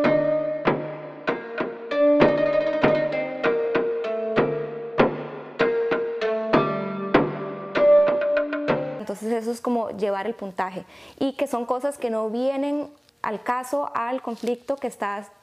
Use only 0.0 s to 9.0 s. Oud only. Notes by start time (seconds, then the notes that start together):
0.04 D#4
1.27 A#3
1.91 D4
2.21 D#4
2.28 D#4
2.37 D#4
2.46 D#4
2.53 D#4
2.60 D#4
2.66 D#4
2.73 D#4
2.82 D#4
2.88 D#4
2.95 D#4
3.12 C4
3.44 A#3
4.04 A3
4.36 A#3
5.59 A#3
6.21 A3
6.53 G3
7.75 D4
8.68 C4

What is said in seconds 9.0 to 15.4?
Entonces, eso es como llevar el puntaje. Y que son cosas que no vienen al caso, al conflicto que estás